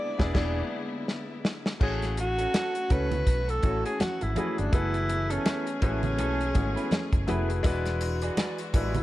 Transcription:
Already playing: D3 G#3 B3 D4 E4 G#4 D5
0.18 E1 B3 D4 E4 G#4 B4 D5, kick, snare
0.33 E1 B3 D4 E4 G#4 B4 D5, kick, snare, crash
1.08 snare
1.45 snare
1.66 snare
1.80 A1 E3 A3 C#4 E4 F#4 G#4 A4 C#5, kick, crash
2.02 snare, closed hi-hat
2.17 F#4, muted clean electric guitar stroke, closed hi-hat, muted conga
2.38 C#4 F#4 A4, closed hi-hat
2.54 C#4 F#4 A4, snare, closed hi-hat, high conga
2.75 muted clean electric guitar stroke, closed hi-hat
2.89 C#2 A3 C#4 E4 F#4 A4 B4 C#5, kick, closed hi-hat, muted conga
3.11 muted clean electric guitar stroke, closed hi-hat, low conga
3.27 B1, muted clean electric guitar stroke, kick, closed hi-hat, muted conga
3.48 A4, muted clean electric guitar stroke, closed hi-hat
3.63 A1 A3 C#4 E4 F#4 A4 C#5, kick, closed hi-hat, muted conga
3.85 G#4, muted clean electric guitar stroke, closed hi-hat
4.00 F#4, muted fingered electric bass stroke, snare, closed hi-hat, high conga
4.21 G#1 E4, muted clean electric guitar stroke, closed hi-hat
4.35 A3 C#4 E4 F#4 G#4 B4, closed hi-hat, high conga
4.57 G1 D4, muted clean electric guitar stroke, closed hi-hat
4.72 F#1 A3 B3 E4 F#4 G#4 A4 B4, kick, closed hi-hat
4.94 closed hi-hat
5.09 muted clean electric guitar stroke, closed hi-hat, muted conga
5.30 B3 C#4 E4 A4, closed hi-hat
5.45 B3 E4 A4, snare, closed hi-hat, high conga
5.67 muted clean electric guitar stroke, closed hi-hat
5.81 A1 G#3 B3 C#4 E4 F#4 G#4 A4 B4, kick, closed hi-hat, muted conga
5.88 A3
6.03 muted clean electric guitar stroke, closed hi-hat, low conga
6.18 B1 B3 E4 A4, closed hi-hat, muted conga
6.41 closed hi-hat
6.54 G#1 G#3 E4 F#4 G#4 C#5, muted clean electric guitar stroke, kick, closed hi-hat, muted conga, low conga
6.61 A3
6.76 B3 E4 B4, closed hi-hat
6.91 snare, closed hi-hat, high conga
7.13 F#1, muted clean electric guitar stroke, kick, closed hi-hat
7.27 F1 A3 B3 E4 F#4 G#4 B4, closed hi-hat, high conga
7.50 muted clean electric guitar stroke, closed hi-hat
7.63 E1 G#3 D4 E4 F#4 G#4 B4 D5, kick, closed hi-hat, muted triangle
7.85 snare, closed hi-hat, muted triangle
8.01 muted clean electric guitar stroke, closed hi-hat, triangle
8.22 F#4 G#4 D5, closed hi-hat, muted triangle
8.37 F#4 G#4 D5, snare, closed hi-hat, high conga, muted triangle
8.58 muted clean electric guitar stroke, closed hi-hat, muted triangle
8.73 A1 G3 D4 E4 F#4 G#4 B4 D5, kick, closed hi-hat, muted conga, triangle
8.79 G#3
8.94 muted clean electric guitar stroke, closed hi-hat, low conga, muted triangle

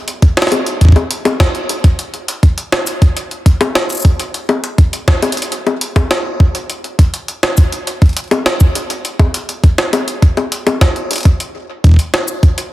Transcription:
0.08 closed hi-hat
0.22 kick, closed hi-hat
0.37 snare, closed hi-hat
0.42 snare
0.47 snare
0.52 closed hi-hat, high bongo
0.66 closed hi-hat
0.81 kick, closed hi-hat
0.85 kick
0.89 kick
0.92 kick, closed hi-hat, high bongo
1.11 closed hi-hat
1.25 closed hi-hat, high bongo
1.40 kick, snare, closed hi-hat
1.55 closed hi-hat
1.69 closed hi-hat
1.84 kick, closed hi-hat
1.99 closed hi-hat
2.14 closed hi-hat
2.28 closed hi-hat
2.43 kick, closed hi-hat
2.58 closed hi-hat
2.72 snare, closed hi-hat
2.87 closed hi-hat, shaker
3.02 kick, closed hi-hat
3.17 closed hi-hat
3.31 closed hi-hat
3.46 kick, closed hi-hat
3.61 closed hi-hat, high bongo
3.75 snare, closed hi-hat
3.90 closed hi-hat, shaker
3.93 shaker
3.95 shaker
3.97 shaker
4.00 shaker
4.02 kick, closed hi-hat, shaker
4.20 closed hi-hat
4.34 closed hi-hat
4.49 closed hi-hat, high bongo
4.64 closed hi-hat
4.78 kick, closed hi-hat
4.93 closed hi-hat
5.08 kick, snare, closed hi-hat
5.22 closed hi-hat, high bongo
5.32 closed hi-hat
5.37 closed hi-hat
5.42 closed hi-hat
5.52 closed hi-hat
5.67 closed hi-hat, high bongo
5.81 closed hi-hat
5.96 kick, closed hi-hat, high bongo
6.11 snare, closed hi-hat
6.40 kick
6.55 closed hi-hat
6.70 closed hi-hat
6.84 closed hi-hat
6.99 kick, closed hi-hat
7.14 closed hi-hat
7.28 closed hi-hat
7.43 snare, closed hi-hat
7.58 kick, closed hi-hat, shaker
7.72 closed hi-hat
7.87 closed hi-hat
8.02 kick, closed hi-hat
8.06 closed hi-hat
8.09 closed hi-hat
8.13 closed hi-hat
8.17 closed hi-hat
8.20 closed hi-hat
8.24 closed hi-hat
8.28 closed hi-hat
8.31 closed hi-hat, high bongo
8.46 snare, closed hi-hat
8.61 kick, closed hi-hat, shaker
8.75 closed hi-hat
8.90 closed hi-hat
9.05 closed hi-hat
9.19 kick, closed hi-hat, high bongo
9.34 closed hi-hat
9.49 closed hi-hat
9.64 kick, closed hi-hat
9.78 snare
9.93 closed hi-hat, high bongo
10.08 closed hi-hat
10.22 kick, closed hi-hat
10.37 closed hi-hat, high bongo
10.52 closed hi-hat
10.67 closed hi-hat, high bongo
10.81 kick, snare, closed hi-hat
10.96 closed hi-hat
11.11 closed hi-hat
11.13 closed hi-hat
11.16 closed hi-hat
11.18 closed hi-hat
11.21 closed hi-hat
11.23 kick, closed hi-hat
11.25 closed hi-hat
11.40 closed hi-hat
11.84 kick, closed hi-hat
11.87 kick
11.89 kick
11.91 kick
11.94 kick
11.96 kick, closed hi-hat
12.14 snare, closed hi-hat
12.28 shaker
12.43 kick, closed hi-hat
12.58 closed hi-hat

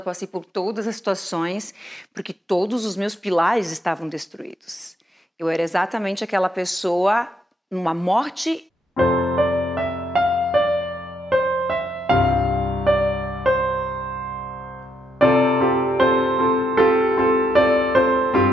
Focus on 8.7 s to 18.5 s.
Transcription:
8.96 F2 C3 C4 F4 A4 C5
9.38 D5
9.77 E5
10.15 F5
10.54 D5
11.32 C5
11.70 E5
12.09 C2 G2 C4 F4 G4 F5
12.87 D5
13.46 C5
15.21 C3 C4 F4 A4 D5
15.60 C4 F4 G4
15.99 C4 F4 A4 C5
16.39 C4 F4 A4
16.77 C4 F4 G4 A4
17.17 C4 F4 A4
17.55 C4 F4 A4 D5
17.95 C4 F4 A4 C5
18.33 G2 C4 F4 G4

